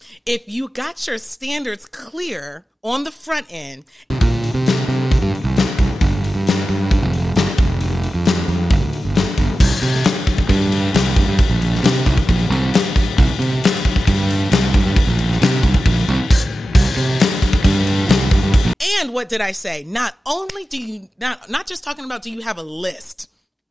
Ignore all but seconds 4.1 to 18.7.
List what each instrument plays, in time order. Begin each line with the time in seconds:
4.21 fingered electric bass A#2, kick, open hi-hat
4.44 open hi-hat
4.54 fingered electric bass C3
4.66 snare, open hi-hat
4.88 fingered electric bass C3, open hi-hat
5.12 kick, open hi-hat
5.22 fingered electric bass G2
5.35 open hi-hat
5.44 fingered electric bass C2
5.57 snare, open hi-hat
5.79 fingered electric bass C2, kick, open hi-hat
6.01 fingered electric bass G1, kick, open hi-hat
6.24 open hi-hat
6.35 fingered electric bass G2
6.47 snare, open hi-hat
6.69 fingered electric bass G2, open hi-hat
6.91 kick, open hi-hat
7.02 fingered electric bass F1
7.13 open hi-hat
7.36 fingered electric bass G1, snare, open hi-hat
7.58 fingered electric bass F1, kick, open hi-hat
7.81 open hi-hat
8.03 open hi-hat
8.14 fingered electric bass F2
8.26 snare, open hi-hat
8.48 fingered electric bass F2, open hi-hat
8.70 fingered electric bass G1, kick, open hi-hat
8.82 fingered electric bass D2
8.93 open hi-hat
9.05 fingered electric bass G1
9.15 snare, open hi-hat
9.38 fingered electric bass G1, kick, open hi-hat
9.60 fingered electric bass C2, kick, crash
9.82 fingered electric bass C3, crash
9.95 snare
10.04 snare, crash
10.27 kick, crash
10.38 kick
10.49 fingered electric bass G2, kick, crash
10.72 crash
10.94 fingered electric bass C2, snare, crash
11.16 fingered electric bass G2, kick, crash
11.27 fingered electric bass G2
11.39 kick, crash
11.49 fingered electric bass A#1
11.62 crash
11.75 snare
11.83 fingered electric bass C3, snare, crash
12.06 fingered electric bass C2, kick, crash
12.17 kick
12.29 fingered electric bass A#1, kick, crash
12.50 fingered electric bass C2, crash
12.74 snare, crash
12.96 kick, crash
13.18 fingered electric bass C2, kick, crash
13.39 fingered electric bass C3, crash
13.64 snare, crash
13.85 kick, crash
13.96 kick
14.07 fingered electric bass G2, kick, crash
14.30 crash
14.51 fingered electric bass C2, snare, crash
14.74 fingered electric bass G2, kick, crash
14.85 fingered electric bass G2
14.96 kick, crash
15.07 fingered electric bass A#1
15.19 crash
15.32 snare
15.41 fingered electric bass C3, snare, crash
15.63 fingered electric bass C2, kick, crash
15.74 kick
15.86 fingered electric bass A#1, kick, crash
16.08 fingered electric bass C2, crash
16.31 kick, crash
16.75 fingered electric bass C2, kick, crash
16.97 fingered electric bass C3, crash
17.20 snare, crash
17.42 kick, crash
17.53 kick
17.64 fingered electric bass G2, kick, crash
17.87 crash
18.09 fingered electric bass C2, snare, crash
18.31 fingered electric bass G2, kick, crash
18.42 fingered electric bass G2
18.54 kick, crash
18.65 fingered electric bass A#1